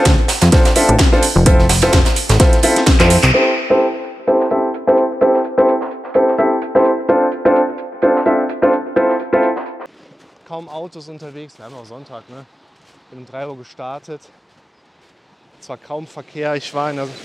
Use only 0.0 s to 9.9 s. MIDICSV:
0, 0, Header, 1, 4, 480
1, 0, Start_track
1, 0, Key_signature, 0, "minor"
1, 0, Tempo, 468750
1, 1496, Time_signature, 4, 2, 24, 8
1, 10096, End_track
2, 0, Start_track
2, 0, Title_t, "Upright piano"
2, 0, Program_c, 0, 0
2, 535, Note_on_c, 0, 60, 75
2, 535, Note_on_c, 0, 62, 66
2, 535, Note_on_c, 0, 72, 85
2, 536, Note_on_c, 0, 65, 66
2, 536, Note_on_c, 0, 69, 66
2, 698, Note_off_c, 0, 60, 0
2, 698, Note_off_c, 0, 62, 0
2, 698, Note_off_c, 0, 65, 0
2, 698, Note_off_c, 0, 69, 0
2, 698, Note_off_c, 0, 72, 0
2, 776, Note_on_c, 0, 60, 77
2, 777, Note_on_c, 0, 62, 68
2, 777, Note_on_c, 0, 65, 66
2, 777, Note_on_c, 0, 69, 69
2, 777, Note_on_c, 0, 76, 85
2, 938, Note_off_c, 0, 60, 0
2, 938, Note_off_c, 0, 62, 0
2, 938, Note_off_c, 0, 65, 0
2, 938, Note_off_c, 0, 69, 0
2, 939, Note_off_c, 0, 76, 0
2, 1150, Note_on_c, 0, 60, 83
2, 1150, Note_on_c, 0, 65, 78
2, 1151, Note_on_c, 0, 62, 74
2, 1151, Note_on_c, 0, 69, 76
2, 1151, Note_on_c, 0, 72, 94
2, 1244, Note_off_c, 0, 60, 0
2, 1244, Note_off_c, 0, 62, 0
2, 1244, Note_off_c, 0, 65, 0
2, 1244, Note_off_c, 0, 69, 0
2, 1244, Note_off_c, 0, 72, 0
2, 1496, Note_on_c, 0, 64, 74
2, 1496, Note_on_c, 0, 65, 74
2, 1497, Note_on_c, 0, 60, 88
2, 1497, Note_on_c, 0, 69, 81
2, 1497, Note_on_c, 0, 72, 89
2, 1658, Note_off_c, 0, 64, 0
2, 1658, Note_off_c, 0, 65, 0
2, 1658, Note_off_c, 0, 72, 0
2, 1659, Note_off_c, 0, 60, 0
2, 1659, Note_off_c, 0, 69, 0
2, 1870, Note_on_c, 0, 60, 87
2, 1870, Note_on_c, 0, 64, 83
2, 1870, Note_on_c, 0, 65, 80
2, 1870, Note_on_c, 0, 69, 83
2, 1870, Note_on_c, 0, 72, 102
2, 2012, Note_off_c, 0, 60, 0
2, 2012, Note_off_c, 0, 64, 0
2, 2012, Note_off_c, 0, 65, 0
2, 2012, Note_off_c, 0, 69, 0
2, 2012, Note_off_c, 0, 72, 0
2, 2455, Note_on_c, 0, 65, 69
2, 2455, Note_on_c, 0, 72, 83
2, 2456, Note_on_c, 0, 60, 71
2, 2456, Note_on_c, 0, 64, 67
2, 2456, Note_on_c, 0, 69, 66
2, 2618, Note_off_c, 0, 60, 0
2, 2618, Note_off_c, 0, 64, 0
2, 2618, Note_off_c, 0, 65, 0
2, 2618, Note_off_c, 0, 69, 0
2, 2618, Note_off_c, 0, 72, 0
2, 2695, Note_on_c, 0, 60, 77
2, 2695, Note_on_c, 0, 64, 68
2, 2695, Note_on_c, 0, 65, 69
2, 2695, Note_on_c, 0, 69, 73
2, 2695, Note_on_c, 0, 76, 82
2, 2858, Note_off_c, 0, 60, 0
2, 2858, Note_off_c, 0, 64, 0
2, 2858, Note_off_c, 0, 65, 0
2, 2858, Note_off_c, 0, 69, 0
2, 2858, Note_off_c, 0, 76, 0
2, 3069, Note_on_c, 0, 60, 88
2, 3069, Note_on_c, 0, 64, 76
2, 3069, Note_on_c, 0, 65, 74
2, 3069, Note_on_c, 0, 69, 74
2, 3069, Note_on_c, 0, 72, 94
2, 3211, Note_off_c, 0, 60, 0
2, 3211, Note_off_c, 0, 64, 0
2, 3211, Note_off_c, 0, 65, 0
2, 3211, Note_off_c, 0, 69, 0
2, 3212, Note_off_c, 0, 72, 0
2, 3415, Note_on_c, 0, 60, 77
2, 3415, Note_on_c, 0, 64, 70
2, 3415, Note_on_c, 0, 67, 70
2, 3415, Note_on_c, 0, 69, 66
2, 3415, Note_on_c, 0, 72, 85
2, 3578, Note_off_c, 0, 60, 0
2, 3578, Note_off_c, 0, 64, 0
2, 3578, Note_off_c, 0, 67, 0
2, 3578, Note_off_c, 0, 69, 0
2, 3578, Note_off_c, 0, 72, 0
2, 3789, Note_on_c, 0, 64, 74
2, 3790, Note_on_c, 0, 60, 78
2, 3790, Note_on_c, 0, 67, 73
2, 3790, Note_on_c, 0, 69, 69
2, 3790, Note_on_c, 0, 72, 91
2, 3932, Note_off_c, 0, 60, 0
2, 3932, Note_off_c, 0, 64, 0
2, 3932, Note_off_c, 0, 67, 0
2, 3932, Note_off_c, 0, 69, 0
2, 3932, Note_off_c, 0, 72, 0
2, 4376, Note_on_c, 0, 60, 65
2, 4376, Note_on_c, 0, 64, 59
2, 4376, Note_on_c, 0, 67, 59
2, 4376, Note_on_c, 0, 69, 60
2, 4376, Note_on_c, 0, 72, 72
2, 4538, Note_off_c, 0, 60, 0
2, 4538, Note_off_c, 0, 64, 0
2, 4538, Note_off_c, 0, 67, 0
2, 4538, Note_off_c, 0, 69, 0
2, 4538, Note_off_c, 0, 72, 0
2, 4617, Note_on_c, 0, 60, 68
2, 4617, Note_on_c, 0, 64, 62
2, 4617, Note_on_c, 0, 67, 63
2, 4617, Note_on_c, 0, 69, 61
2, 4617, Note_on_c, 0, 76, 73
2, 4778, Note_off_c, 0, 60, 0
2, 4779, Note_off_c, 0, 64, 0
2, 4779, Note_off_c, 0, 67, 0
2, 4779, Note_off_c, 0, 69, 0
2, 4779, Note_off_c, 0, 76, 0
2, 4990, Note_on_c, 0, 60, 78
2, 4990, Note_on_c, 0, 67, 72
2, 4990, Note_on_c, 0, 69, 72
2, 4990, Note_on_c, 0, 72, 86
2, 4991, Note_on_c, 0, 64, 69
2, 5132, Note_off_c, 0, 60, 0
2, 5132, Note_off_c, 0, 64, 0
2, 5132, Note_off_c, 0, 67, 0
2, 5132, Note_off_c, 0, 69, 0
2, 5132, Note_off_c, 0, 72, 0
2, 5337, Note_on_c, 0, 60, 78
2, 5337, Note_on_c, 0, 64, 66
2, 5337, Note_on_c, 0, 67, 74
2, 5337, Note_on_c, 0, 69, 70
2, 5337, Note_on_c, 0, 72, 82
2, 5498, Note_off_c, 0, 64, 0
2, 5499, Note_off_c, 0, 60, 0
2, 5499, Note_off_c, 0, 67, 0
2, 5499, Note_off_c, 0, 69, 0
2, 5499, Note_off_c, 0, 72, 0
2, 5710, Note_on_c, 0, 60, 84
2, 5710, Note_on_c, 0, 64, 77
2, 5710, Note_on_c, 0, 67, 73
2, 5710, Note_on_c, 0, 69, 72
2, 5710, Note_on_c, 0, 72, 89
2, 5852, Note_off_c, 0, 60, 0
2, 5852, Note_off_c, 0, 64, 0
2, 5852, Note_off_c, 0, 67, 0
2, 5852, Note_off_c, 0, 69, 0
2, 5852, Note_off_c, 0, 72, 0
2, 6296, Note_on_c, 0, 64, 61
2, 6296, Note_on_c, 0, 67, 60
2, 6296, Note_on_c, 0, 72, 70
2, 6297, Note_on_c, 0, 60, 66
2, 6297, Note_on_c, 0, 69, 63
2, 6458, Note_off_c, 0, 60, 0
2, 6458, Note_off_c, 0, 64, 0
2, 6458, Note_off_c, 0, 67, 0
2, 6458, Note_off_c, 0, 69, 0
2, 6458, Note_off_c, 0, 72, 0
2, 6536, Note_on_c, 0, 64, 62
2, 6536, Note_on_c, 0, 69, 63
2, 6537, Note_on_c, 0, 60, 69
2, 6537, Note_on_c, 0, 67, 61
2, 6537, Note_on_c, 0, 76, 79
2, 6698, Note_off_c, 0, 64, 0
2, 6698, Note_off_c, 0, 67, 0
2, 6698, Note_off_c, 0, 69, 0
2, 6698, Note_off_c, 0, 76, 0
2, 6699, Note_off_c, 0, 60, 0
2, 6910, Note_on_c, 0, 64, 70
2, 6911, Note_on_c, 0, 60, 72
2, 6911, Note_on_c, 0, 67, 68
2, 6911, Note_on_c, 0, 69, 69
2, 6911, Note_on_c, 0, 72, 87
2, 7052, Note_off_c, 0, 60, 0
2, 7052, Note_off_c, 0, 64, 0
2, 7053, Note_off_c, 0, 67, 0
2, 7053, Note_off_c, 0, 69, 0
2, 7053, Note_off_c, 0, 72, 0
2, 7256, Note_on_c, 0, 60, 74
2, 7256, Note_on_c, 0, 62, 70
2, 7256, Note_on_c, 0, 65, 74
2, 7256, Note_on_c, 0, 69, 69
2, 7256, Note_on_c, 0, 72, 88
2, 7418, Note_off_c, 0, 60, 0
2, 7418, Note_off_c, 0, 62, 0
2, 7418, Note_off_c, 0, 65, 0
2, 7418, Note_off_c, 0, 69, 0
2, 7418, Note_off_c, 0, 72, 0
2, 7630, Note_on_c, 0, 60, 82
2, 7630, Note_on_c, 0, 62, 78
2, 7630, Note_on_c, 0, 65, 73
2, 7630, Note_on_c, 0, 69, 72
2, 7630, Note_on_c, 0, 72, 93
2, 7772, Note_off_c, 0, 60, 0
2, 7772, Note_off_c, 0, 62, 0
2, 7772, Note_off_c, 0, 65, 0
2, 7772, Note_off_c, 0, 69, 0
2, 7772, Note_off_c, 0, 72, 0
2, 8217, Note_on_c, 0, 60, 69
2, 8217, Note_on_c, 0, 62, 62
2, 8217, Note_on_c, 0, 65, 62
2, 8217, Note_on_c, 0, 69, 61
2, 8217, Note_on_c, 0, 72, 70
2, 8379, Note_off_c, 0, 60, 0
2, 8379, Note_off_c, 0, 62, 0
2, 8379, Note_off_c, 0, 65, 0
2, 8379, Note_off_c, 0, 69, 0
2, 8379, Note_off_c, 0, 72, 0
2, 8456, Note_on_c, 0, 60, 69
2, 8456, Note_on_c, 0, 62, 61
2, 8456, Note_on_c, 0, 65, 61
2, 8456, Note_on_c, 0, 76, 72
2, 8457, Note_on_c, 0, 69, 63
2, 8618, Note_off_c, 0, 60, 0
2, 8618, Note_off_c, 0, 62, 0
2, 8618, Note_off_c, 0, 65, 0
2, 8618, Note_off_c, 0, 69, 0
2, 8618, Note_off_c, 0, 76, 0
2, 8829, Note_on_c, 0, 62, 72
2, 8829, Note_on_c, 0, 65, 68
2, 8829, Note_on_c, 0, 69, 67
2, 8829, Note_on_c, 0, 72, 82
2, 8830, Note_on_c, 0, 60, 76
2, 8923, Note_off_c, 0, 60, 0
2, 8923, Note_off_c, 0, 62, 0
2, 8923, Note_off_c, 0, 65, 0
2, 8923, Note_off_c, 0, 69, 0
2, 8923, Note_off_c, 0, 72, 0
2, 9176, Note_on_c, 0, 60, 76
2, 9176, Note_on_c, 0, 64, 69
2, 9176, Note_on_c, 0, 65, 69
2, 9176, Note_on_c, 0, 69, 70
2, 9176, Note_on_c, 0, 72, 86
2, 9338, Note_off_c, 0, 60, 0
2, 9338, Note_off_c, 0, 64, 0
2, 9338, Note_off_c, 0, 65, 0
2, 9338, Note_off_c, 0, 69, 0
2, 9338, Note_off_c, 0, 72, 0
2, 9550, Note_on_c, 0, 60, 76
2, 9550, Note_on_c, 0, 64, 75
2, 9550, Note_on_c, 0, 65, 72
2, 9550, Note_on_c, 0, 69, 71
2, 9550, Note_on_c, 0, 72, 84
2, 9692, Note_off_c, 0, 60, 0
2, 9692, Note_off_c, 0, 64, 0
2, 9692, Note_off_c, 0, 65, 0
2, 9692, Note_off_c, 0, 69, 0
2, 9692, Note_off_c, 0, 72, 0
2, 10096, End_track
3, 0, Start_track
3, 0, Title_t, "Analog synth bass"
3, 0, Program_c, 1, 38
3, 55, Note_on_c, 1, 38, 95
3, 160, Note_off_c, 1, 38, 0
3, 430, Note_on_c, 1, 41, 88
3, 513, Note_off_c, 1, 41, 0
3, 910, Note_on_c, 1, 33, 92
3, 992, Note_off_c, 1, 33, 0
3, 1389, Note_on_c, 1, 29, 99
3, 1938, Note_off_c, 1, 29, 0
3, 1976, Note_on_c, 1, 29, 95
3, 2080, Note_off_c, 1, 29, 0
3, 2349, Note_on_c, 1, 33, 89
3, 2432, Note_off_c, 1, 33, 0
3, 3069, Note_on_c, 1, 41, 82
3, 3250, Note_off_c, 1, 41, 0
3, 3309, Note_on_c, 1, 36, 102
3, 3392, Note_off_c, 1, 36, 0
3, 10096, End_track
4, 0, Start_track
4, 0, Title_t, "Drums"
4, 53, Note_on_c, 9, 38, 121
4, 55, Note_on_c, 9, 42, 80
4, 56, Note_off_c, 9, 42, 0
4, 56, Note_on_c, 9, 36, 95
4, 56, Note_on_c, 9, 42, 80
4, 57, Note_off_c, 9, 38, 0
4, 57, Note_on_c, 9, 38, 110
4, 158, Note_off_c, 9, 36, 0
4, 159, Note_off_c, 9, 38, 0
4, 159, Note_off_c, 9, 42, 0
4, 290, Note_on_c, 9, 38, 103
4, 295, Note_on_c, 9, 46, 82
4, 296, Note_on_c, 9, 42, 77
4, 392, Note_off_c, 9, 38, 0
4, 397, Note_off_c, 9, 46, 0
4, 398, Note_off_c, 9, 42, 0
4, 424, Note_on_c, 9, 42, 86
4, 426, Note_on_c, 9, 38, 107
4, 429, Note_off_c, 9, 42, 0
4, 429, Note_on_c, 9, 42, 51
4, 528, Note_off_c, 9, 38, 0
4, 531, Note_off_c, 9, 42, 0
4, 535, Note_on_c, 9, 42, 81
4, 536, Note_off_c, 9, 42, 0
4, 536, Note_on_c, 9, 36, 105
4, 536, Note_on_c, 9, 42, 70
4, 541, Note_on_c, 9, 38, 104
4, 638, Note_off_c, 9, 36, 0
4, 638, Note_off_c, 9, 42, 0
4, 643, Note_off_c, 9, 38, 0
4, 667, Note_on_c, 9, 42, 74
4, 669, Note_off_c, 9, 42, 0
4, 669, Note_on_c, 9, 42, 37
4, 672, Note_on_c, 9, 38, 102
4, 772, Note_off_c, 9, 42, 0
4, 775, Note_off_c, 9, 38, 0
4, 775, Note_on_c, 9, 46, 101
4, 777, Note_on_c, 9, 42, 65
4, 878, Note_off_c, 9, 46, 0
4, 879, Note_off_c, 9, 42, 0
4, 910, Note_on_c, 9, 42, 52
4, 1010, Note_on_c, 9, 38, 110
4, 1013, Note_off_c, 9, 42, 0
4, 1013, Note_on_c, 9, 42, 87
4, 1016, Note_off_c, 9, 42, 0
4, 1016, Note_on_c, 9, 36, 96
4, 1016, Note_on_c, 9, 42, 81
4, 1018, Note_off_c, 9, 38, 0
4, 1018, Note_on_c, 9, 38, 109
4, 1118, Note_off_c, 9, 36, 0
4, 1118, Note_off_c, 9, 42, 0
4, 1120, Note_off_c, 9, 38, 0
4, 1148, Note_on_c, 9, 38, 41
4, 1250, Note_off_c, 9, 38, 0
4, 1254, Note_on_c, 9, 42, 65
4, 1256, Note_on_c, 9, 46, 84
4, 1357, Note_off_c, 9, 42, 0
4, 1359, Note_off_c, 9, 46, 0
4, 1495, Note_on_c, 9, 42, 82
4, 1496, Note_on_c, 9, 36, 101
4, 1499, Note_off_c, 9, 42, 0
4, 1499, Note_on_c, 9, 42, 91
4, 1598, Note_off_c, 9, 36, 0
4, 1601, Note_off_c, 9, 42, 0
4, 1626, Note_on_c, 9, 38, 38
4, 1728, Note_off_c, 9, 38, 0
4, 1734, Note_on_c, 9, 42, 77
4, 1735, Note_on_c, 9, 38, 112
4, 1735, Note_on_c, 9, 46, 97
4, 1836, Note_off_c, 9, 42, 0
4, 1837, Note_off_c, 9, 46, 0
4, 1838, Note_off_c, 9, 38, 0
4, 1861, Note_on_c, 9, 42, 79
4, 1870, Note_on_c, 9, 38, 99
4, 1964, Note_off_c, 9, 42, 0
4, 1972, Note_off_c, 9, 38, 0
4, 1973, Note_on_c, 9, 38, 108
4, 1975, Note_on_c, 9, 42, 80
4, 1976, Note_on_c, 9, 36, 101
4, 1977, Note_off_c, 9, 38, 0
4, 1977, Note_on_c, 9, 38, 120
4, 1978, Note_off_c, 9, 42, 0
4, 1978, Note_on_c, 9, 42, 72
4, 2078, Note_off_c, 9, 36, 0
4, 2080, Note_off_c, 9, 38, 0
4, 2081, Note_off_c, 9, 42, 0
4, 2101, Note_on_c, 9, 38, 109
4, 2109, Note_on_c, 9, 42, 36
4, 2110, Note_off_c, 9, 42, 0
4, 2110, Note_on_c, 9, 42, 79
4, 2203, Note_off_c, 9, 38, 0
4, 2213, Note_off_c, 9, 42, 0
4, 2215, Note_on_c, 9, 46, 85
4, 2217, Note_on_c, 9, 42, 72
4, 2317, Note_off_c, 9, 46, 0
4, 2320, Note_off_c, 9, 42, 0
4, 2349, Note_on_c, 9, 42, 55
4, 2352, Note_off_c, 9, 42, 0
4, 2352, Note_on_c, 9, 38, 98
4, 2352, Note_on_c, 9, 42, 74
4, 2454, Note_off_c, 9, 38, 0
4, 2454, Note_off_c, 9, 42, 0
4, 2455, Note_on_c, 9, 42, 80
4, 2456, Note_on_c, 9, 36, 109
4, 2458, Note_on_c, 9, 38, 109
4, 2460, Note_off_c, 9, 42, 0
4, 2460, Note_on_c, 9, 42, 75
4, 2558, Note_off_c, 9, 36, 0
4, 2560, Note_off_c, 9, 38, 0
4, 2562, Note_off_c, 9, 42, 0
4, 2589, Note_on_c, 9, 38, 37
4, 2590, Note_on_c, 9, 42, 38
4, 2691, Note_off_c, 9, 38, 0
4, 2691, Note_off_c, 9, 42, 0
4, 2691, Note_on_c, 9, 42, 58
4, 2695, Note_on_c, 9, 46, 96
4, 2793, Note_off_c, 9, 42, 0
4, 2797, Note_off_c, 9, 46, 0
4, 2829, Note_on_c, 9, 42, 54
4, 2831, Note_on_c, 9, 38, 35
4, 2932, Note_off_c, 9, 38, 0
4, 2932, Note_off_c, 9, 42, 0
4, 2932, Note_on_c, 9, 38, 120
4, 2936, Note_on_c, 9, 36, 101
4, 2936, Note_on_c, 9, 42, 74
4, 2938, Note_off_c, 9, 38, 0
4, 2938, Note_on_c, 9, 38, 117
4, 2939, Note_off_c, 9, 42, 0
4, 2939, Note_on_c, 9, 42, 88
4, 3038, Note_off_c, 9, 36, 0
4, 3041, Note_off_c, 9, 38, 0
4, 3041, Note_off_c, 9, 42, 0
4, 3067, Note_on_c, 9, 38, 47
4, 3070, Note_on_c, 9, 39, 66
4, 3070, Note_on_c, 9, 42, 37
4, 3169, Note_off_c, 9, 38, 0
4, 3172, Note_off_c, 9, 39, 0
4, 3172, Note_off_c, 9, 42, 0
4, 3176, Note_on_c, 9, 46, 86
4, 3180, Note_on_c, 9, 42, 65
4, 3279, Note_off_c, 9, 46, 0
4, 3283, Note_off_c, 9, 42, 0
4, 3311, Note_on_c, 9, 39, 100
4, 3311, Note_on_c, 9, 42, 37
4, 3413, Note_off_c, 9, 39, 0
4, 3413, Note_off_c, 9, 42, 0
4, 3414, Note_on_c, 9, 42, 72
4, 3416, Note_on_c, 9, 49, 76
4, 3517, Note_off_c, 9, 42, 0
4, 3518, Note_off_c, 9, 49, 0
4, 3662, Note_on_c, 9, 42, 67
4, 3764, Note_off_c, 9, 42, 0
4, 3898, Note_on_c, 9, 42, 78
4, 4001, Note_off_c, 9, 42, 0
4, 4136, Note_on_c, 9, 42, 64
4, 4238, Note_off_c, 9, 42, 0
4, 4376, Note_on_c, 9, 42, 77
4, 4479, Note_off_c, 9, 42, 0
4, 4506, Note_on_c, 9, 38, 48
4, 4608, Note_off_c, 9, 38, 0
4, 4613, Note_on_c, 9, 42, 50
4, 4715, Note_off_c, 9, 42, 0
4, 4857, Note_on_c, 9, 42, 79
4, 4959, Note_off_c, 9, 42, 0
4, 4989, Note_on_c, 9, 38, 34
4, 5092, Note_off_c, 9, 38, 0
4, 5095, Note_on_c, 9, 42, 61
4, 5197, Note_off_c, 9, 42, 0
4, 5335, Note_on_c, 9, 42, 74
4, 5437, Note_off_c, 9, 42, 0
4, 5464, Note_on_c, 9, 38, 34
4, 5566, Note_off_c, 9, 38, 0
4, 5575, Note_on_c, 9, 42, 55
4, 5678, Note_off_c, 9, 42, 0
4, 5822, Note_on_c, 9, 42, 75
4, 5925, Note_off_c, 9, 42, 0
4, 5947, Note_on_c, 9, 38, 52
4, 6050, Note_off_c, 9, 38, 0
4, 6052, Note_on_c, 9, 42, 55
4, 6155, Note_off_c, 9, 42, 0
4, 6182, Note_on_c, 9, 38, 36
4, 6284, Note_off_c, 9, 38, 0
4, 6289, Note_on_c, 9, 42, 80
4, 6392, Note_off_c, 9, 42, 0
4, 6428, Note_on_c, 9, 38, 32
4, 6531, Note_off_c, 9, 38, 0
4, 6535, Note_on_c, 9, 42, 60
4, 6637, Note_off_c, 9, 42, 0
4, 6775, Note_on_c, 9, 42, 79
4, 6877, Note_off_c, 9, 42, 0
4, 6913, Note_on_c, 9, 38, 41
4, 7012, Note_on_c, 9, 42, 64
4, 7016, Note_off_c, 9, 38, 0
4, 7114, Note_off_c, 9, 42, 0
4, 7256, Note_on_c, 9, 42, 72
4, 7359, Note_off_c, 9, 42, 0
4, 7493, Note_on_c, 9, 42, 58
4, 7595, Note_off_c, 9, 42, 0
4, 7742, Note_on_c, 9, 42, 85
4, 7844, Note_off_c, 9, 42, 0
4, 7967, Note_on_c, 9, 42, 63
4, 8069, Note_off_c, 9, 42, 0
4, 8211, Note_on_c, 9, 42, 85
4, 8314, Note_off_c, 9, 42, 0
4, 8352, Note_on_c, 9, 38, 44
4, 8455, Note_off_c, 9, 38, 0
4, 8455, Note_on_c, 9, 42, 63
4, 8557, Note_off_c, 9, 42, 0
4, 8698, Note_on_c, 9, 42, 75
4, 8800, Note_off_c, 9, 42, 0
4, 8826, Note_on_c, 9, 38, 36
4, 8929, Note_off_c, 9, 38, 0
4, 8942, Note_on_c, 9, 42, 59
4, 9044, Note_off_c, 9, 42, 0
4, 9177, Note_on_c, 9, 42, 79
4, 9279, Note_off_c, 9, 42, 0
4, 9302, Note_on_c, 9, 38, 35
4, 9404, Note_off_c, 9, 38, 0
4, 9416, Note_on_c, 9, 42, 58
4, 9518, Note_off_c, 9, 42, 0
4, 9655, Note_on_c, 9, 42, 72
4, 9757, Note_off_c, 9, 42, 0
4, 9789, Note_on_c, 9, 38, 51
4, 9890, Note_on_c, 9, 42, 58
4, 9891, Note_off_c, 9, 38, 0
4, 9992, Note_off_c, 9, 42, 0
4, 10032, Note_on_c, 9, 38, 34
4, 10096, Note_off_c, 9, 38, 0
4, 10096, End_track
0, 0, End_of_file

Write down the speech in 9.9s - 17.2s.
kaum Autos unterwegs. Wir haben auch Sonntag, ne? Bin um 3 Uhr gestartet. Zwar kaum Verkehr, ich war in der